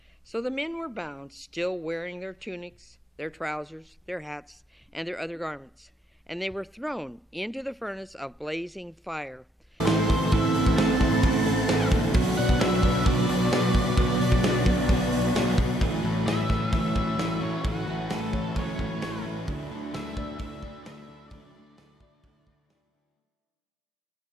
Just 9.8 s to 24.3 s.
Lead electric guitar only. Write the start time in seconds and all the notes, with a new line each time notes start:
9.86 C5
10.32 E5
10.76 A5
12.37 F#5
12.60 E5
13.07 D5
16.26 E5
16.72 E5
17.43 C#5
17.67 F#4
18.14 A4
18.59 C#5
19.94 E5
20.39 E5
20.84 E5
21.28 D5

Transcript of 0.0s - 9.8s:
So the men were bound, still wearing their tunics, their trousers, their hats, and their other garments, and they were thrown into the furnace of blazing fire.